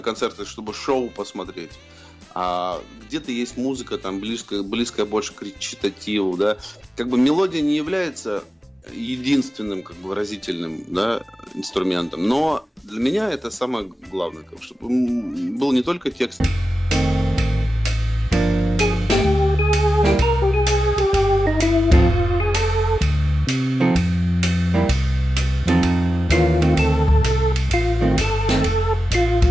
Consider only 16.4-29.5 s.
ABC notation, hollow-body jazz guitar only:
X:1
M:4/4
L:1/8
Q:"Swing" 1/4=128
K:Fmix
V:1 name="Hollow-body jazz guitar"
z2 [E,A,C]3 z3 | [F,B,D]3 z4 [G,B,=E] | z6 z [F,CEA] | z6 z [F,CEA] |
z3 [G,B,=E] z3 [F,C_EA]- | [F,CEA]2 [=E,B,_D] [_E,A,C]2 z3 | z [E,A,C] z [E,A,C] z4 |]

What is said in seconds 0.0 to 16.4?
на концерты, чтобы шоу посмотреть. А где-то есть музыка там близкая, близкая больше к речитативу, да. Как бы мелодия не является единственным как бы выразительным да, инструментом, но для меня это самое главное, чтобы был не только текст